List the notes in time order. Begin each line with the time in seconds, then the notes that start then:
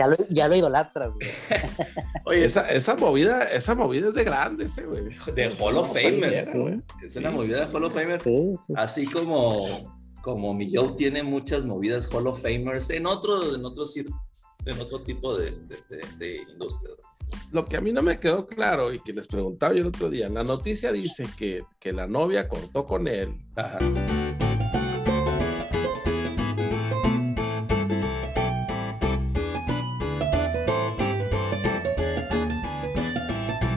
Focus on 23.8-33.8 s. Already playing: C2
23.95 B3 D4 G4
24.07 D2 D3 A3 C4 F#4 A4
24.40 A1 D3 A3 C4 F#4 A4 G5
24.60 F5
24.72 C2 D3 A3 C4 F#4 A4 F#5
24.94 A4
25.05 D2 D3 A3 C4 F#4 A4 C5
25.26 C4 F#4 A4 E5
25.38 E2 E3 B3 E4 G#4 D5
25.58 E5, muted upright bass stroke
25.71 F2 E3 B3 E4 G#4 D5
25.84 C5
25.90 muted upright bass stroke
25.95 A4
26.05 E2 E3 B3 E4 G#4
26.25 E4
26.37 G#2 E3 B3 E4 G#4
26.57 B3 E4 G#4
26.70 A2 E3 A3 C4 E4 A4
26.91 C5
27.03 B2 E3 A3 C4 E4 A4 E5
27.36 A2 E3 A3 C4 E4 A4
27.69 G2 E3 A3 C4 E4 A4
27.90 C4 E4 A4
28.01 C2 E3 G3 C4 E4 A4
28.23 E5
28.35 B1 E3 G3 C4 E4 A4 G5
28.68 A1 E3 G3 C4 E4 A4
29.01 C2 E3 G3 C4 E4 A4
29.35 E2 E3 B3 D4 G#4
29.55 G#5
29.67 B1 E3 B3 D4 G#4 B5
30.00 D2 E3 B3 D4 G#4
30.21 E5
30.32 E2 E3 B3 D4 G#4 D5
30.54 B4
30.65 A2 E3 G3 C4 E4 A4 C5
30.88 E4
30.97 G#2 E3 G3 C4 E4 G4 A4
31.20 B4
31.31 G2 E3 G3 C4 E4 A4 C5
31.52 D5
31.64 F2 E3 G3 C4 E4 A4 E5
31.85 C#5
31.97 E2 E3 B3 D4 G#4 D5
32.17 F5
32.30 D#2 E3 B3 D4 G#4 G#5
32.50 A5
32.62 D2 E3 B3 D4 G#4 G#5
32.83 B4
32.94 E2 E3 B3 D4 G#4 D5
33.16 F5
33.28 A1 E3 G3 C4 E4 A4 E5
33.49 A5
33.61 B1 E3 G3 C4 E4 A4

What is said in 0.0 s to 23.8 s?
ya, lo, ya lo idolatras, güey. Oye, esa, esa, movida, esa movida es de grande, ese, güey. De Hall of Famer. Es una movida de Hall of Famer. Así como, como mi Joe tiene muchas movidas Hall of Famers en otro, en otro, en otro tipo de, de, de industria lo que a mí no me quedó claro y que les preguntaba yo el otro día, la noticia dice que, que la novia cortó con él